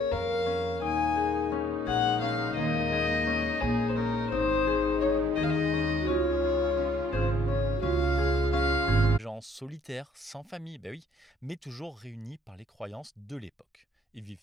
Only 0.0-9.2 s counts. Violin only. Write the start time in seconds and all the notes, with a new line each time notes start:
Already playing: C#5
0.11 F5
0.82 G#5
1.87 F#5
2.21 F5
2.56 D#5
3.60 G#4
3.89 C5
3.96 A#4
4.30 C5
5.01 C#5
5.36 D#5
5.43 F5
5.50 D#5
6.06 C#5
7.12 C5
7.47 C#5
7.82 F5
8.53 F5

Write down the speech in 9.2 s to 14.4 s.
gens solitaires, sans famille, ben oui, mais toujours réunis par les croyances de l'époque. Ils vivent